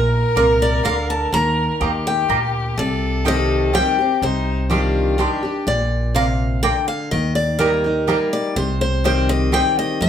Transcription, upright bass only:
Already playing: A#1
0.36 C2
0.85 D2
1.33 D#2
1.81 D#2
2.29 D2
2.77 C2
4.22 C2
5.67 A#1
7.12 D#2
8.56 C2
10.01 F2

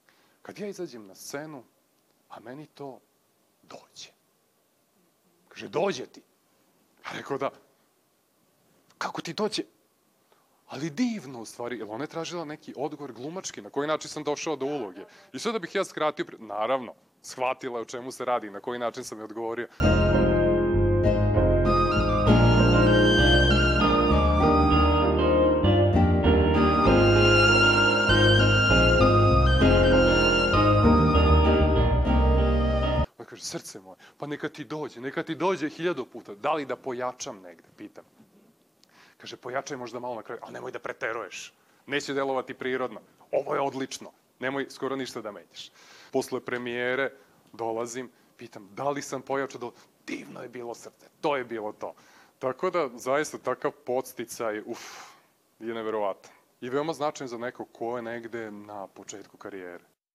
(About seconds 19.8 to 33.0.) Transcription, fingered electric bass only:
19.82 F1
20.74 G1
21.05 G#1
21.35 F1
21.97 A1
22.27 A#1
23.19 C2
23.80 A#1
24.11 D2
24.41 D#2
24.72 D#2
25.63 G2
25.94 F2
26.24 D#2
26.85 G#1
28.09 G#1
28.69 A#1
29.00 G#1
29.30 C2
29.61 F1
30.53 G#1
30.84 D#2
30.99 D#3
31.14 D#2
31.30 D#2
31.60 D2
31.76 A#1
31.91 B1
32.06 C2
32.98 D2

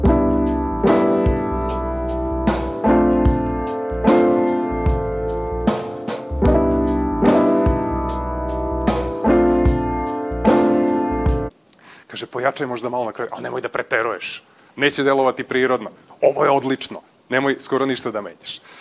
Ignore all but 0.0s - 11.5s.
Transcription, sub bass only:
0.05 C2
0.70 A1
1.50 B1
2.30 B1
2.86 A#1
3.90 A#1
4.70 A1
5.50 A#1
6.30 C#2
6.46 C2
7.10 A1
7.90 B1
8.70 B1
9.26 A#1
10.30 A#1
11.10 A1

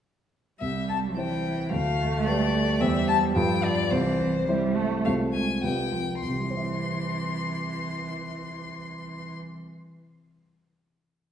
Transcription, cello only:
0.61 G3
1.17 E3
1.72 A3
2.80 G3
3.35 F3
3.91 E3
4.47 G3
4.77 A3
5.35 G#3
5.93 F3
6.22 E3

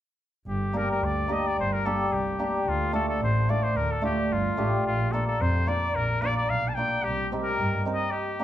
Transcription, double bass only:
0.47 G1
1.02 D2
1.57 G1
2.11 C2
2.65 D2
3.20 A1
3.75 D2
4.30 G1
4.57 A1
4.85 A#1
5.40 F2
5.94 A#1
6.49 B1
7.04 C2
7.58 G2

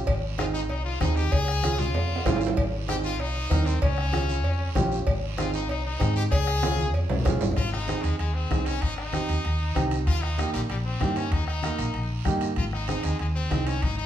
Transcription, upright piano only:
0.38 C4 D#4 G#4
1.00 C4 D#4 G#4
1.63 C#4 F4 G#4
2.25 C#4 F4 G#4
2.88 C4 D#4 G#4
3.50 C4 D#4 A#4
4.12 C#4 F4 G#4
4.75 C#4 F4 G4
5.38 C4 D#4 G#4
5.99 C4 D#4 G#4
6.63 C#4 F4 G#4
7.25 C#4 F4 G#4
7.88 C4 D#4 G#4
8.50 C4 D#4 G#4
9.13 C4 D#4 G4
9.75 C4 D#4 G4
10.38 A#3 D#4 G4
11.01 A#3 D#4 G4
11.64 A#3 D#4 A#4
12.25 A#3 D#4 G4
12.88 C4 D#4 G#4
13.50 C4 D#4 G#4

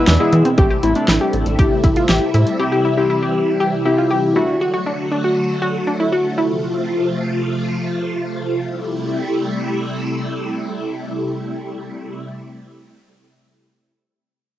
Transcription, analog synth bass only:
0.07 E2
0.33 E3
0.58 A1
0.83 A1
1.08 A1
1.33 A1
1.46 A1
1.59 A1
1.84 A1
2.09 A1
2.34 A2

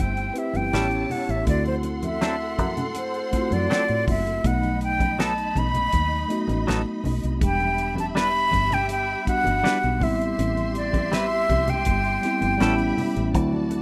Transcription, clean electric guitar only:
0.73 G3 C#4 E4 A4
2.21 F#3 C4 D4 A4
3.70 F#3 C4 D4 A4
5.19 F#3 B3 D#4 A4
6.67 F#3 B3 D#4 A4
8.15 G3 D4 E4 B4
9.64 G3 D4 E4 B4
11.12 G3 C4 E4 B4
12.60 G3 C#4 E4 A4

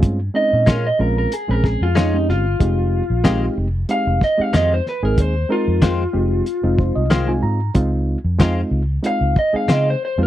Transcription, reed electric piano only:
Already playing: G#3 C4 C#4 F4
0.34 G#3 C4 C#4 D#4
0.99 G#3 C4 C#4 F4
1.48 G#3 C4 C#4 G#4
2.13 G#3 C4 C#4 G4
2.60 G#3 C4 D#4 G4
3.24 G#3 C4 D#4 G4
3.89 G#3 C4 D#4 G4
4.38 G#3 C4 D#4 G4
5.03 G#3 C4 D#4 G#4
5.49 G#3 C4 D#4 A#4
6.13 G#3 C4 D#4 G4
6.63 G#3 C4 D#4 F4
6.78 C5
6.95 D#5
7.11 F5
7.28 G#3 C4 D#4 F4 G#5
7.43 A#5
7.74 G#3 C4 D#4 F4
8.38 G#3 C4 D#4 F4
9.03 G#3 C4 D#4 F4
9.53 G#3 C4 D#4 G#4
10.18 G#3 C4 D#4 F4

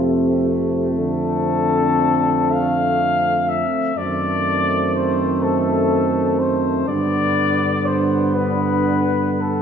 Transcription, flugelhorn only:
0.97 A4
2.52 F5
3.48 E5
3.98 D5
4.95 C5
5.43 A4
6.39 C5
6.88 D5
7.86 C5
8.35 B4
9.41 A4

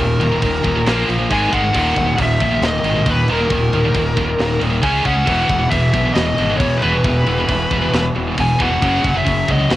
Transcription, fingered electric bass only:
0.00 D#1
0.19 D#1
0.42 D#1
0.65 D#1
0.87 A#1
1.09 A#1
1.31 G#1
1.53 G#1
1.74 D#1
1.96 D#1
2.18 D#1
2.40 A#1
2.61 D#1
2.83 G#1
3.06 D#2
3.28 D#1
3.51 D#1
3.72 D#1
3.95 D#1
4.17 D#1
4.39 D#1
4.61 D#1
4.83 C#2
5.05 C#2
5.28 E1
5.49 E1
5.72 E1
5.94 B1
6.16 E1
6.38 G#1
6.60 E2
6.83 E1
7.04 E1
7.28 E1
7.49 E1
7.71 E1
7.93 E1
8.15 E1
8.38 E1
8.60 E1
8.82 F#1
9.04 F#1
9.26 F#1
9.48 C#2
9.71 F#1

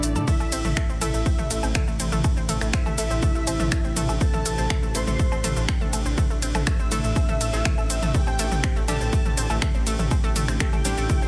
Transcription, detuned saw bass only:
0.03 A1
0.16 A2
0.40 A1
0.52 A1
0.65 A1
0.89 A1
1.01 A1
1.14 A1
1.38 A1
1.51 A1
1.63 A1
1.88 A1
2.00 A1
2.12 A1
2.37 A1
2.49 A1
2.61 A1
2.86 A1
2.98 A1
3.11 A1
3.35 A1
3.47 A1
3.60 A1
3.84 A1
3.96 A1
4.09 A1
4.34 A1
4.46 A1
4.58 A1
4.83 A1
4.95 A1
5.07 A1
5.32 A1
5.44 A1
5.57 A1
5.81 A1
5.93 A1
6.06 A1
6.30 A1
6.42 A1
6.55 A1
6.79 A1
6.92 A1
7.04 A1
7.29 A1
7.41 A1
7.53 A1
7.78 A1
7.90 A1
8.02 A1
8.27 A1
8.39 A1
8.52 A1
8.76 A1
8.88 A1
9.01 A1
9.25 A1
9.38 A1
9.50 A1
9.75 A1
9.87 A1
9.99 A1
10.24 A1
10.36 A1
10.48 A1
10.73 A1
10.85 A1
10.97 A1
11.22 A1

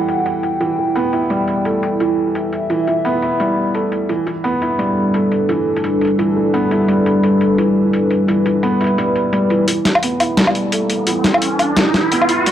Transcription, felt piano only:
Already playing: E3 G3 A3 B3 E4
0.60 E3
0.78 E3
0.95 B3
1.13 E4
1.30 G3
1.65 A3
2.00 E3
2.70 E3
2.88 E3
3.05 B3
3.23 E4
3.40 G3
3.75 A3
4.09 E3
4.26 E3
4.44 B3
4.62 E4
4.79 G3
5.14 A3
5.49 E3
6.19 E3
6.37 E3
6.54 B3
6.71 E4
6.88 G3
7.23 A3
7.58 E3
8.28 E3
8.46 E3
8.63 B3
8.81 E4
8.98 G3
9.33 G3
9.51 E3
9.68 E3
9.85 E3
10.03 B3
10.20 E4
10.38 G3
10.72 A3
11.07 E3
11.77 E3
11.94 E3
12.12 B3
12.29 E4
12.47 G3

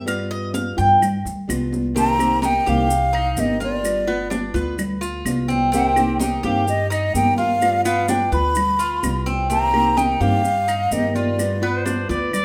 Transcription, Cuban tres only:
0.08 F5
0.31 D#5
0.54 F5
0.78 G5
1.96 C4
2.43 D#4
2.66 G4
3.13 D#4
3.60 F4
4.07 B3
4.30 D4
4.54 B4
5.01 F4
5.48 C4
5.72 C4
6.19 D#4
6.43 G4
6.90 D#4
7.38 F4
7.85 B3
8.08 D4
8.32 B4
8.79 F4
9.26 C4
9.50 C4
9.97 D#4
10.21 G4
10.68 D#4
11.15 F4
11.63 B3
11.85 D4
12.09 B4

